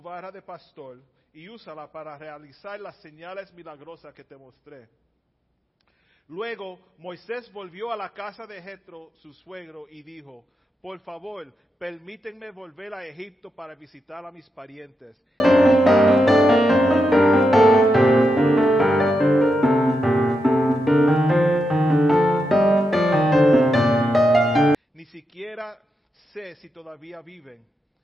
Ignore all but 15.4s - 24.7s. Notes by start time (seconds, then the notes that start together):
15.44 F#2 D4 C5
15.65 C4
15.86 G2 A#3 D#5
16.08 C4
16.27 A2 D4 D5
16.49 A#3
16.69 F#2 C4 C5
16.90 D#4
17.12 G2 D4 A#4
17.33 C4
17.53 A2 A#3 A4
17.74 A3
17.94 A#2 C4 G4
18.37 D3 A#3
18.57 A3
18.79 G2 A#4
19.00 D5
19.20 D3 C5
19.41 A#4
19.63 C3 A4
20.03 A#2 G4
20.45 C3 A4
20.87 D3 A#4
21.08 D#3
21.29 F3 C5
21.70 D#3
21.90 D3
22.09 F3 A4
22.51 G3 D#5
22.92 F3 D5
23.12 D#3
23.32 D3 C5
23.53 C3
23.73 A#2 D5
24.15 D#5
24.35 F5
24.55 D3 G5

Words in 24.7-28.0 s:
Ni siquiera sé si todavía viven.